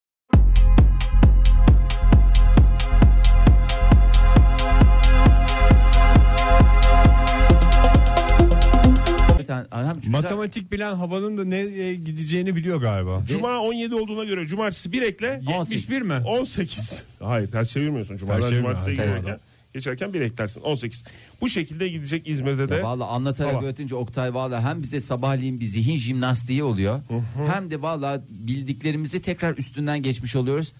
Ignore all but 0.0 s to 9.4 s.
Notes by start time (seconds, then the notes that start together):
0.33 C4, kick
0.43 G#4
0.56 F1, open hi-hat
0.67 F1
0.78 kick
0.90 F1
1.01 open hi-hat
1.12 F1
1.23 kick
1.45 F1, open hi-hat
1.57 F1 F5
1.68 kick
1.79 F1
1.90 open hi-hat
2.02 F1
2.13 kick
2.35 F1, open hi-hat
2.46 F1
2.57 kick
2.69 F1
2.80 open hi-hat
2.91 F1
3.02 kick
3.24 F1, open hi-hat
3.36 F1
3.47 kick
3.58 F1
3.69 open hi-hat
3.81 F1
3.92 kick
4.14 F1, open hi-hat
4.26 F1
4.36 kick
4.48 F1
4.59 open hi-hat
4.70 F1
4.81 kick
5.03 F1, open hi-hat
5.15 F1
5.26 kick
5.37 F1
5.48 open hi-hat
5.60 F1
5.71 kick
5.93 F1, open hi-hat
6.05 F1
6.16 kick
6.27 F1
6.38 open hi-hat
6.50 F1
6.60 kick
6.83 F1, open hi-hat
6.94 F1
7.05 kick
7.17 F1
7.27 open hi-hat
7.39 F1
7.50 F3, kick, closed hi-hat
7.62 F3, closed hi-hat
7.72 F1, open hi-hat
7.84 F1 C4, closed hi-hat
7.95 C#4, kick, closed hi-hat
8.06 F1, closed hi-hat
8.17 F4, open hi-hat
8.29 F1, closed hi-hat
8.39 F4, kick, closed hi-hat
8.51 F3, closed hi-hat
8.62 F1, open hi-hat
8.73 F1 C4, closed hi-hat
8.84 C4, kick, closed hi-hat
8.96 F1, closed hi-hat
9.06 F4, open hi-hat
9.18 F1, closed hi-hat
9.29 F3, kick, closed hi-hat